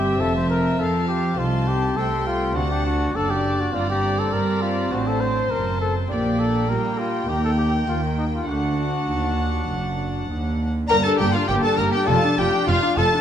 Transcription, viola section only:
Already playing: C4
1.39 C4
1.98 A3
2.56 D4
3.16 D4
3.75 C4
6.10 A#3
6.69 G3
7.28 A#3
7.88 A#3
8.49 D4
10.91 A#3
11.05 D4
11.20 A#3
11.36 D4
11.50 A#3
11.66 D4
11.80 A#3
11.94 D4
12.10 F4
12.24 D4
12.39 F4
12.54 D4
12.69 F4
12.83 D4
12.98 F4
13.13 D4

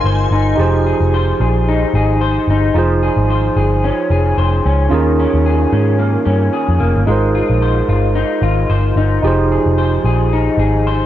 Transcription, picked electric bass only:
0.04 G1
0.31 G1
0.58 F1
1.00 F1
1.40 A#1
1.94 G#1
2.48 G1
2.75 F1
3.17 G#1
3.56 G1
4.10 F1
4.38 F1
4.66 C#2
4.92 D#2
5.34 D#2
5.73 G#2
6.27 G2
6.69 F2
6.81 F1
6.96 G1
7.08 G#1
7.50 A#1
7.89 G1
8.42 G#1
8.69 G1
8.96 G1
9.23 F1
9.66 F1
10.04 A#1
10.58 G#1

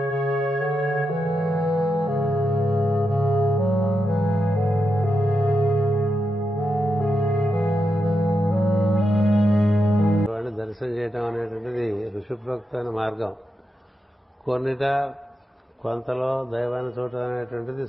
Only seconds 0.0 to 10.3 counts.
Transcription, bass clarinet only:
0.11 C#3
0.62 D3
1.10 E3
2.08 C#3
3.08 C#3
3.58 F#3
4.06 E3
4.55 D3
5.04 C#3
6.54 D3
7.01 C#3
7.52 E3
8.02 E3
8.52 F#3
9.02 G#3
10.00 E3

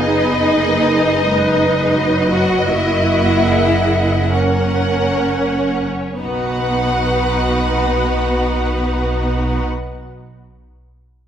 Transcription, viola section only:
Already playing: B3 G#4
0.60 A#3
1.27 G#3 B4
1.96 F#3
2.69 A#3 F#4
3.47 G#4
4.31 A#3 A#4
6.20 D#4 F#4

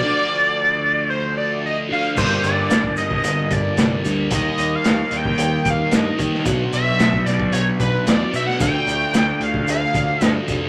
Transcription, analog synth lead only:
Already playing: D5 A6
1.10 C5 G6
1.37 D5 A6
1.66 D#5 A#6
1.92 F5 C7
2.18 C5 G6
2.44 D5 A6
2.98 D#5 A#6
3.52 D5 A6
4.34 D#5 A#6
4.75 F5 C7
5.17 G5 D7
5.70 F5 C7
5.96 D#5 A#6
6.73 E5 B6
7.26 D5 A6
7.53 C#5 G#6
7.80 B4 F#6
8.08 D5 A6
8.36 E5 B6
8.46 F#5 C#7
8.61 G5 D7
9.43 F5 C7
9.70 F5 C7
10.25 D#5 A#6

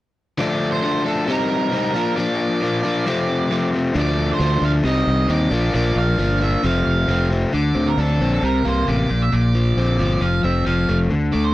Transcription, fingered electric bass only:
3.95 D2
4.40 D2
4.61 D2
4.84 C2
5.07 C2
5.29 D#2
5.51 A#1
5.74 A#1
5.96 A#1
6.19 G1
6.64 F1
6.87 F1
7.08 F1
7.54 D2
7.75 D2
7.98 D2
8.20 A#1
8.43 C2
8.66 C2
8.88 A1
9.11 A#1
9.33 A#1
9.77 A#1
9.99 G1
10.22 F1
10.44 F1
10.67 F1
10.89 F1
11.12 D2
11.35 D2

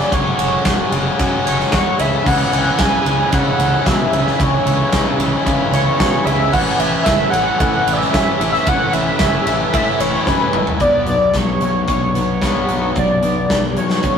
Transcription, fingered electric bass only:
0.13 F#1
0.39 F#1
0.66 E1
0.92 F#1
1.20 F#2
1.46 F#1
1.72 E2
1.99 C#2
2.26 C#2
2.53 C#2
2.80 B1
3.05 C#2
3.33 C#3
3.59 C#2
3.87 B2
4.12 C#2
4.40 C#2
4.66 C#2
4.93 B1
5.18 C#2
5.46 C#3
5.71 C#2
6.00 B2
6.25 C#2
6.54 A1
6.79 A1
7.07 F#1
7.33 A1
7.61 A2
7.87 A1
8.13 F#2
8.39 A1
8.67 A1
8.94 A1
9.20 F#1
9.47 A1
9.73 A2
10.00 A1
10.27 F#2
10.53 A1
10.80 B1
11.06 B1
11.34 B1
11.61 B1
11.88 B1
12.16 B1
12.42 B1
12.69 B1
12.96 B1
13.24 B1
13.50 B1
13.78 B2
14.04 A1

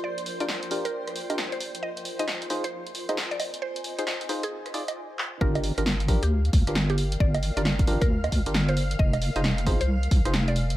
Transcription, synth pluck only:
0.04 D5
0.40 D5
0.85 A#4
1.52 C5
1.83 D#5
2.19 D#5
2.64 C5
3.31 D5
3.62 C5
3.98 C5
4.43 G#4
5.41 A#4
5.78 A#4
6.23 G4
6.90 G4
7.20 D5
7.57 D5
8.01 A#4
8.69 C5
8.99 D#5
9.36 D#5
9.81 C5
10.48 D5

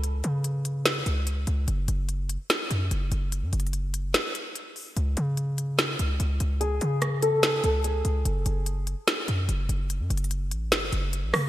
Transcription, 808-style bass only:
Already playing: C#2
0.24 C#3
1.06 C#2
1.47 C#2
1.68 F#1
1.88 F#1
2.70 F#2
2.91 F#1
3.12 F#1
3.43 F#2
3.53 F#1
4.97 C#2
5.17 C#3
5.99 C#2
6.20 C#2
6.40 C#2
6.81 C#3
7.64 C#2
8.05 C#2
8.25 F#1
8.46 F#1
9.28 F#2
9.49 F#1
9.69 F#1
10.00 F#2
10.10 F#1
10.51 A1
10.72 F#1
10.92 F#1
11.23 A1
11.33 C#3

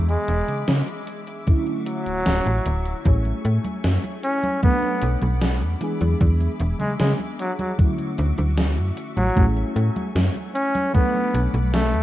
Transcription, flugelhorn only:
0.10 G#3
1.87 F#3
4.24 C#4
4.63 B3
6.80 G#3
7.00 G#3
7.40 F#3
7.60 F#3
9.17 F#3
10.55 C#4
10.94 B3
11.74 A3

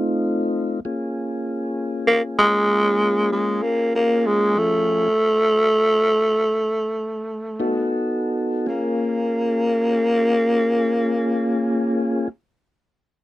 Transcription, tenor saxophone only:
2.07 A#3
2.39 G#3
3.33 G#3
3.63 A#3
3.95 A#3
4.26 G#3
4.59 A3
8.70 A#3

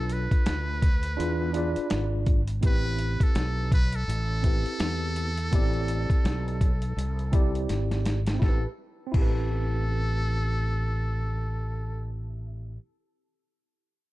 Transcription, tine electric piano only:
Already playing: D4 F4 A4 B4
1.17 D4 F4 G#4 B4
1.53 D4 F4 G#4 D5
2.61 B3 E4 G4 B4
2.68 C4
4.43 C4 E4 G4 B4
5.51 B3 E4 G4 D5
5.58 C4
7.32 C4 E4 G4 D5
8.34 C4
8.39 E4
8.44 G4
8.49 B4
9.07 C4
9.12 E4
9.17 G4
9.22 B4

